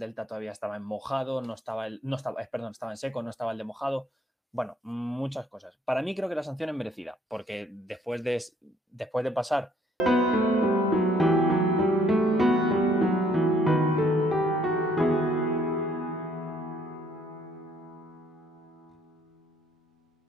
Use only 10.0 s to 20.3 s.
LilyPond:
<<
  \new Staff \with { instrumentName = "Grand piano" } { \time 4/4 \key b \phrygian \tempo 4 = 45 b'4 g'4 fis'4 b'16 a'16 g'16 fis'16 | <b e' gis'>1 | }
  \new Staff \with { instrumentName = "Grand piano" } { \clef bass \time 4/4 \key b \phrygian b16 a16 g16 fis16 e16 fis16 g16 a16 b16 g16 fis16 e16 dis4 | e1 | }
>>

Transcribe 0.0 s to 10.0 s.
Delta todavía estaba en mojado, no estaba el, no estaba, eh, perdón, estaba en seco, no estaba el de mojado. Bueno, muchas cosas. Para mí creo que la sanción es merecida, porque después de, después de pasar,